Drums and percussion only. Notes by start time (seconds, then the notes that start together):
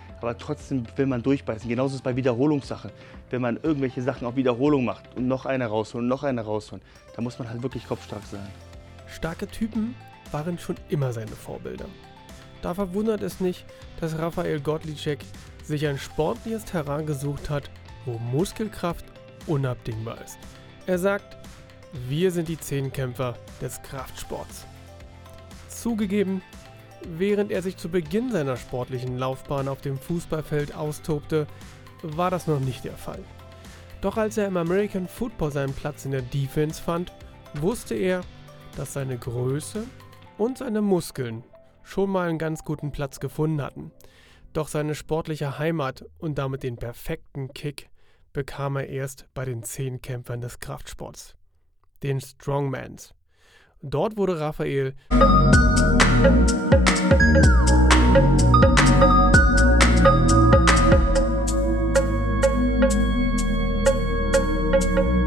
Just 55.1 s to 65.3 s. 55.21 low woodblock
55.53 kick, shaker
55.77 shaker
56.01 clap, shaker
56.24 low woodblock
56.48 shaker
56.72 kick, low woodblock
56.87 clap, shaker
56.96 shaker
57.11 kick, low woodblock
57.35 low woodblock
57.43 kick, shaker
57.67 shaker
57.91 clap, shaker
58.15 low woodblock
58.39 shaker
58.62 kick, low woodblock
58.78 clap, shaker
58.86 shaker
59.02 low woodblock
59.34 kick, shaker
59.58 shaker
59.81 clap, shaker
59.97 shaker
60.05 low woodblock
60.29 shaker
60.53 kick, low woodblock
60.68 clap, shaker
60.76 shaker
60.92 kick, low woodblock
61.15 low woodblock, shaker
61.48 cabasa
61.95 cabasa, low woodblock
62.43 cabasa, low woodblock
62.82 low woodblock
62.91 cabasa
63.38 cabasa
63.86 cabasa, low woodblock
64.34 cabasa, low woodblock
64.73 low woodblock
64.81 cabasa
64.97 low woodblock